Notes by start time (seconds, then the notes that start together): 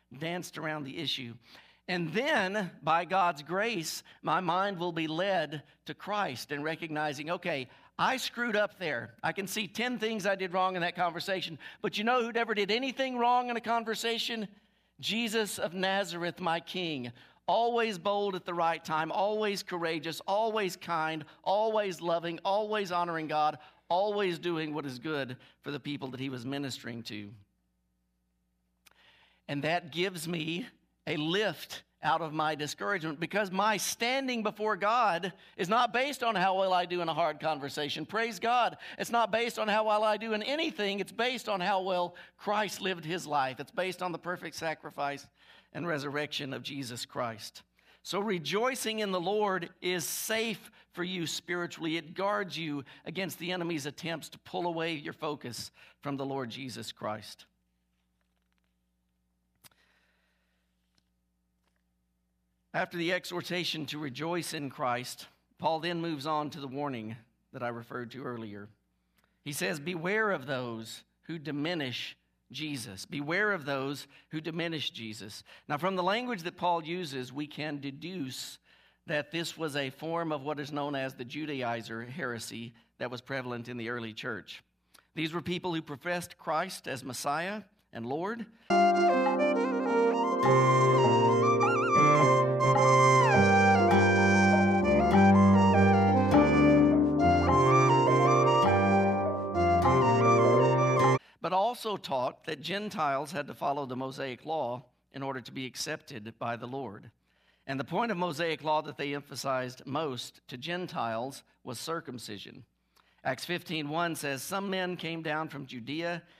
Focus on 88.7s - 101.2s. Already playing: G3 D4 G4 A#4 F5
88.70 F4 F5
88.94 F4 F5
89.09 C5
89.13 C4
89.26 high woodblock
89.38 D4 D5
89.55 A#4
89.65 C5
89.72 A#4
89.80 C5
89.86 A#4, high woodblock
89.90 A#3
90.12 A#5
90.24 C6
90.31 C5 C6
90.38 C6
90.43 C3, high woodblock
90.47 C5 C6
90.93 C5
90.98 A#5
91.04 A#2 A#4 A#5, high woodblock, low woodblock
91.29 C6
91.34 C6
91.43 D6
91.48 D6
91.59 D6, high woodblock
91.67 F6
91.76 D6
91.83 F6
91.89 D6
91.95 D3 D5
92.15 C6
92.19 C3 C5, high woodblock, low woodblock
92.60 C3 C5 C6
92.75 C3 C5 C6, high woodblock
92.85 D6
92.93 C6
92.99 D6
93.08 C6
93.20 A#4
93.31 G2 G4 G5, high woodblock, low woodblock
93.35 G5
93.75 F5
93.80 F4
93.88 G2 G3 G5, high woodblock
93.94 G4 G5
94.03 A#5
94.10 G5
94.18 A#5
94.26 G5
94.35 A#5
94.44 G5
94.52 A#5, low woodblock
94.60 G5
94.82 D2 D4 D5
94.99 F5
95.11 G2 G3 G4 G5, high woodblock
95.34 C6
95.47 C6 D6
95.53 A#4 G5 A#5
95.59 F5 D6
95.67 A#5 C6
95.73 G2 G4 G5, low woodblock
95.93 F5
96.08 D4
96.14 C4 C5
96.31 D2 D3 D4 D5, high woodblock
96.78 D4
96.92 low woodblock
97.18 F2 F4 F5
97.42 D6
97.47 C3 C5 C6, high woodblock
97.67 D6
97.72 D6
97.83 C6
97.87 A#4 A#5
98.06 C3 C5 C6, low woodblock
98.19 F5
98.24 D5 D6
98.46 A#5
98.62 G2 G3, high woodblock
98.66 G4 G5
99.12 G4
99.25 low woodblock
99.54 F2 F4 F5
99.82 C3 C5 C6, high woodblock
100.02 A#2 A#5
100.06 A#4
100.21 D6
100.25 D5
100.39 C6
100.43 C3 C5 C6, low woodblock
100.60 A#4 A#5
100.64 A#5
100.77 D5 D6
100.84 D6
100.96 C3 D5 C6
101.01 C3 C5 C6, high woodblock